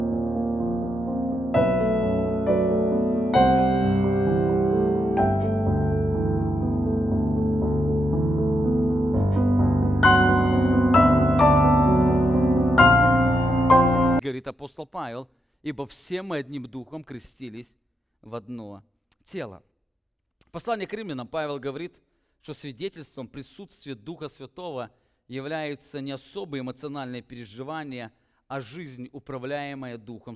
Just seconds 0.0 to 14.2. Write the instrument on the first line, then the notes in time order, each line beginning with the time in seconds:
grand piano
Already playing: A#2 F3 A#3 C4
0.12 A#2
0.35 A#3
0.60 F3
0.83 A#3
1.07 C4
1.32 A#3
1.54 B1 B4 E5
1.80 A3
2.02 F#2
2.25 A3
2.46 F#3 B4 D5
2.71 A3
2.92 B3
3.15 A3
3.34 C2 C5 F#5
3.58 G3
3.81 G2
4.04 G3
4.27 E3
4.49 G3
4.73 A3
4.95 G3
5.17 G1 E5 G5
5.43 A3
5.67 D2
5.91 A3
6.15 E3
6.38 A3
6.62 B3
6.86 A3
7.12 D2
7.36 A3
7.62 D2
7.88 A3
8.13 E3
8.38 A3
8.65 B3
8.90 A3
9.14 G1
9.36 B3
9.59 D2
9.82 B3
10.03 F#3 F#5 C6 F#6
10.29 B3
10.53 C4
10.73 B3
10.94 D2 E5 B5 E6
11.19 B3
11.39 D2 D5 A5 D6
11.64 B3
11.87 F#3
12.09 B3
12.33 C4
12.57 B3
12.78 A#1 F5 C6 F6
13.03 C4
13.26 F2
13.48 C4
13.70 F3 C5 G5 C6
13.94 C4
14.16 D4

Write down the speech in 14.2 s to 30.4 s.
говорит апостол Павел, ибо все мы одним Духом крестились в одно тело. Послание к римлянам Павел говорит, что свидетельством присутствия Духа Святого являются не особые эмоциональные переживания, а жизнь, управляемая Духом